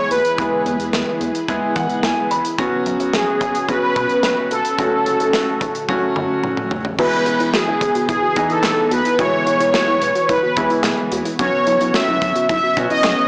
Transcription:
Already playing: E3 G#3 B3 E4 G#4 B4
0.11 D#2 B4, closed hi-hat
0.25 closed hi-hat
0.38 E2 G#3 B3 E4 G#4, kick, closed hi-hat
0.66 E2, closed hi-hat
0.80 E2, closed hi-hat
0.93 E2, snare, closed hi-hat
1.21 E2, closed hi-hat
1.35 closed hi-hat
1.48 E2 G#3 B3 E4 G#4, kick, closed hi-hat
1.76 E3 F#5, kick, closed hi-hat
1.89 closed hi-hat
2.03 E2 G#5, snare, closed hi-hat
2.31 A1 B5, closed hi-hat
2.45 closed hi-hat
2.58 B1 F#3 B3 C#4 F#4, kick, closed hi-hat
2.86 B1, closed hi-hat
3.00 B1, closed hi-hat
3.13 B1 G#4, snare, closed hi-hat
3.41 B1, kick, closed hi-hat
3.55 closed hi-hat
3.68 B1 F#3 B3 C#4 F#4 B4, kick, closed hi-hat
3.96 B2, kick, closed hi-hat
4.09 closed hi-hat
4.23 B1, snare, closed hi-hat
4.51 E1 A4, closed hi-hat
4.65 closed hi-hat
4.78 F#1 F#3 A3 C#4 F#4, kick, closed hi-hat
5.06 F#1, closed hi-hat
5.20 F#1, closed hi-hat
5.33 F#1, snare, closed hi-hat
5.61 F#1, kick, closed hi-hat
5.75 closed hi-hat
5.89 F#1 F#3 A3 C#4 F#4, kick, high tom
6.16 F#2, mid tom
6.44 F#1, mid tom
6.57 mid tom
6.71 F#1, floor tom
6.85 floor tom
6.98 E1 E3 G#3 B3 E4 F#4 B4 G#5, kick, crash
7.26 E1 E4, closed hi-hat
7.40 E1 E4, closed hi-hat
7.54 F#4 G#4, snare, closed hi-hat
7.67 E1 E4
7.81 E1, kick, closed hi-hat
7.95 F#4, closed hi-hat
8.09 E1 E4 G#4, kick, closed hi-hat
8.22 F#4
8.36 E2 E3 B3 D#4, kick, closed hi-hat
8.50 E4 A4, closed hi-hat
8.64 E1 G#4, snare, clap, closed hi-hat
8.91 E2 F#4 B4, closed hi-hat
9.05 E4, closed hi-hat
9.19 E1 E3 G#3 B3 E4 F#4 C#5, kick, closed hi-hat
9.46 E1 E4, closed hi-hat
9.60 E1 E4, closed hi-hat
9.74 F#4, snare, closed hi-hat
9.88 E1 E4
10.02 E1, closed hi-hat
10.15 F#4, closed hi-hat
10.29 E1 E4 B4, kick, closed hi-hat
10.43 F#4
10.57 E2 E3 G#3 B3 E4, kick, closed hi-hat
10.70 E4, closed hi-hat
10.84 E1 G#4, snare, clap, closed hi-hat
11.12 E2 F#4, closed hi-hat
11.25 E4, closed hi-hat
11.39 B1 F#3 B3 C#4 F#4 C#5, kick, closed hi-hat
11.67 B1 E4, closed hi-hat
11.81 B1 E4, closed hi-hat
11.94 F#4 E5, snare, closed hi-hat
12.08 B1 E4
12.22 B1, kick, closed hi-hat
12.36 F#4, closed hi-hat
12.49 B1 E4 E5, kick, closed hi-hat
12.63 F#4
12.77 B2 F#3 B3 C#4 F#4, kick, closed hi-hat
12.90 E4 D#5, closed hi-hat
13.04 B1 G#4, snare, clap, closed hi-hat

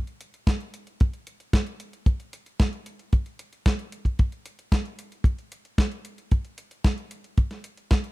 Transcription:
0.07 closed hi-hat
0.21 closed hi-hat
0.34 closed hi-hat
0.47 kick, snare, closed hi-hat
0.60 closed hi-hat
0.74 closed hi-hat
0.87 closed hi-hat
1.00 kick, closed hi-hat
1.14 closed hi-hat
1.27 closed hi-hat
1.40 closed hi-hat
1.53 kick, snare, closed hi-hat
1.67 closed hi-hat
1.80 closed hi-hat
1.93 closed hi-hat
2.06 kick, closed hi-hat
2.20 closed hi-hat
2.33 closed hi-hat
2.46 closed hi-hat
2.60 kick, snare, closed hi-hat
2.73 closed hi-hat
2.86 closed hi-hat
2.99 closed hi-hat
3.13 kick, closed hi-hat
3.26 closed hi-hat
3.39 closed hi-hat
3.53 closed hi-hat
3.66 kick, snare, closed hi-hat
3.79 closed hi-hat
3.92 closed hi-hat
4.05 kick, closed hi-hat
4.19 kick, closed hi-hat
4.32 closed hi-hat
4.46 closed hi-hat
4.59 closed hi-hat
4.72 kick, snare, closed hi-hat
4.85 closed hi-hat
4.99 closed hi-hat
5.12 closed hi-hat
5.24 kick, closed hi-hat
5.39 closed hi-hat
5.52 closed hi-hat
5.65 closed hi-hat
5.78 kick, snare, closed hi-hat
5.92 closed hi-hat
6.05 closed hi-hat
6.18 closed hi-hat
6.31 kick, closed hi-hat
6.45 closed hi-hat
6.58 closed hi-hat
6.71 closed hi-hat
6.84 kick, snare, closed hi-hat
6.98 closed hi-hat
7.11 closed hi-hat
7.24 closed hi-hat
7.38 kick, closed hi-hat
7.51 snare, closed hi-hat
7.64 closed hi-hat
7.77 closed hi-hat
7.91 kick, snare, closed hi-hat
8.04 closed hi-hat

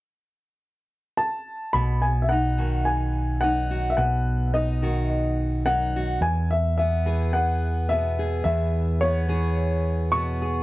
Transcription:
1.17 A5
1.73 B1 B2 B5
2.02 G#5
2.22 E5
2.29 D#4 F#5
2.58 D#3 F#4
2.85 G#5
3.41 F#2 D#4 F#5
3.71 F#4
3.90 E5
3.97 B1 B2 F#5
4.54 D#4 D#5
4.82 D#3 F#4
5.66 F#2 D#4 F#5
5.96 F#4
6.21 E2 G#5
6.51 E5
6.78 B3 E5
7.06 E3 G#4
7.33 F#5
7.89 B2 B3 E5
8.19 G#4
8.44 E2 E5
9.01 B3 C#5
9.28 E3 G#4
10.12 B2 B3 C#6
10.42 G#4

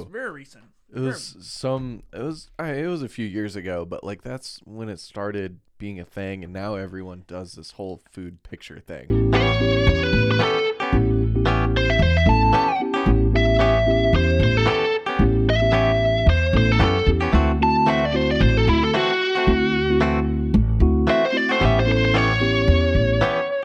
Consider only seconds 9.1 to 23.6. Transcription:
Already playing: A1 B3 C#4 E4 G4
9.33 E3 B3 C#4 G4 C#5
9.60 B3 C#4 E4 G4
9.87 E2 C#5
10.03 B4
10.13 A1
10.31 B4
10.39 E3 B3 C#4 G4
10.43 A4
10.80 B3 C#4 G4
10.92 A1 B3 C#4 E4 G4
11.34 B3 C#4 E4 G4
11.46 E3 B3 C#4 G4
11.77 C5
11.90 E5
11.99 E2 C5
12.17 E5
12.26 A1 B3 C#4 E4 A4 A5
12.53 E3 B3 C#4 G4
12.80 B3 C#4 E4 G4
12.94 B3 C#4 G4
13.06 A1 B3 C#4 E4 G4
13.33 B3 C#4 E4 G4 E5
13.59 E3 B3 C#4 G4
13.87 B3 C#4 E4 G4
14.13 E2 C5
14.40 A1 C5
14.57 A4
14.66 E3 B3 C#4 G4 A4
15.06 B3 C#4 G4
15.19 A1 B3 C#4 E4 G4
15.50 E5
15.61 B3 C#4 E4 G4
15.72 E3 B3 C#4 G4
16.26 E2 C5
16.53 A1 B3 C#4 E4 A4
16.57 C5
16.72 A4
16.79 F#2 E3 B3 C#4 G4
16.84 A4
17.07 E2 B3 C#4 E4 G4
17.21 B3 C#4 G4
17.32 D2 E3 A3 C4 E4 F#4
17.60 A3 C4 E4 F#4 A5
17.86 E3 A3 C4 F#4 E5
18.05 D5
18.12 A3 C4 E4 F#4 C5
18.31 D5
18.41 A1 C5
18.57 A4
18.67 D2 E4
18.83 A4
18.94 E3 A3 C4 F#4
19.35 A3 C4 F#4
19.47 D2 A3 C4 E4 F#4
19.89 A3 C4 E4 F#4
20.01 E3 A3 C4 F#4
20.54 A1
20.80 D2 A3 C4 E4 F#4
21.07 E3 A3 C4 F#4 E5
21.25 C5
21.33 A3 C4 E4 F#4
21.37 D5
21.49 A3 C4 F#4 C5
21.59 A1 E3 B3 C#4 E4 G4
21.65 E5
21.80 C5
21.86 B3 C#4 E4 A4
21.91 C5
22.05 C5
22.14 E3 B3 C#4 G4 C#5
22.41 B3 C#4 E4 G4
22.68 E2
22.95 A1
23.21 E3 B3 C#4 G4

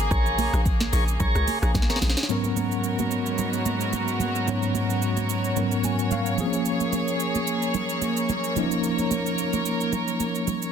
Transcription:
Already playing: C#3 A#3 G#4
0.11 A#1 G#4 A#4 C#5, kick, shaker
0.26 shaker
0.38 open hi-hat, high conga, shaker
0.53 A#1, cross-stick, shaker
0.66 kick, shaker
0.80 snare, high conga, shaker
0.92 A#1 G#4 A#4 C#5, open hi-hat, shaker
1.08 shaker
1.19 A#1 G#4 A#4 C#5, kick, low conga, shaker
1.35 C#2, cross-stick, shaker
1.48 open hi-hat, high conga, shaker
1.62 A#1 G#4 A#4 C#5, cross-stick, shaker
1.75 A#1, kick, snare, high conga, low conga, shaker
1.82 snare
1.89 G#4 A#4 C#5, snare, shaker
1.96 snare
2.02 A#1, snare, open hi-hat, high conga, low conga, shaker
2.10 snare
2.17 snare, shaker
2.23 snare
2.29 G#2 F#3 B3 C#4 F#4 A#4 C#5, shaker
2.44 high conga, shaker
2.56 high conga, shaker
2.71 shaker
2.84 shaker
2.99 high conga, shaker
3.11 shaker
3.26 shaker
3.38 low conga, shaker
3.53 shaker
3.66 high conga, shaker
3.81 shaker
3.93 high conga, low conga, shaker
4.08 shaker
4.20 high conga, low conga, shaker
4.35 shaker
4.47 G#2 F#3 B3 C#4 C#5, shaker
4.62 high conga, shaker
4.75 high conga, shaker
4.90 shaker
5.02 shaker
5.17 high conga, shaker
5.29 shaker
5.44 shaker
5.56 G#2 F#3 B3 C#4 A#4, low conga, shaker
5.71 shaker
5.84 G#5, high conga, shaker
5.99 shaker
6.11 F5, high conga, low conga, shaker
6.26 shaker
6.38 F3 A#3 C4 G#4, high conga, low conga, shaker
6.46 C#4
6.53 shaker
6.65 shaker
6.80 high conga, shaker
6.93 high conga, shaker
7.08 shaker
7.20 shaker
7.35 high conga, shaker
7.47 shaker
7.62 shaker
7.74 low conga, shaker
7.89 shaker
8.02 high conga, shaker
8.17 shaker
8.29 high conga, low conga, shaker
8.44 shaker
8.56 F3 A#3 C#4 D#4 A#4, high conga, low conga, shaker
8.71 shaker
8.84 shaker
8.98 high conga, shaker
9.11 high conga, shaker
9.26 shaker
9.38 shaker
9.53 high conga, shaker
9.66 shaker
9.81 shaker
9.93 low conga, shaker
10.08 shaker
10.20 high conga, shaker
10.35 shaker
10.47 high conga, low conga, shaker
10.62 shaker

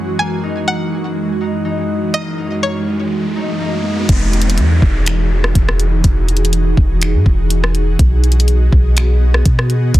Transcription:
Already playing: F#2 E3 G#3 A#3 C#4 E4 F#4 E5
0.19 A#3 G#5, riser
0.43 D#4
0.68 A#3 F#5
1.41 D#4
1.65 D#4
2.14 A#3 D#5
2.38 D#4
2.63 A#3 C#5
3.36 D#4
3.60 D#4
4.09 E1 E3 D#4 F#4 G#4, kick, closed hi-hat, downlifter
4.33 closed hi-hat
4.42 closed hi-hat
4.50 closed hi-hat
4.58 E2, closed hi-hat
4.82 E1, kick
5.06 finger snap, closed hi-hat
5.44 cross-stick
5.55 E1, kick, closed hi-hat
5.69 cross-stick
5.80 closed hi-hat
6.04 E1, kick, closed hi-hat
6.29 closed hi-hat
6.37 closed hi-hat
6.45 closed hi-hat
6.53 closed hi-hat
6.77 E1, kick
7.02 finger snap, closed hi-hat
7.14 G#2
7.26 E1, kick
7.50 closed hi-hat
7.64 cross-stick
7.75 closed hi-hat
7.99 B1 B3 D#5, kick, closed hi-hat
8.24 closed hi-hat
8.32 closed hi-hat
8.40 closed hi-hat
8.48 closed hi-hat
8.72 B1, kick
8.97 finger snap, closed hi-hat
9.34 cross-stick
9.46 B2, kick, closed hi-hat
9.59 cross-stick
9.70 closed hi-hat
9.94 B1, kick, closed hi-hat

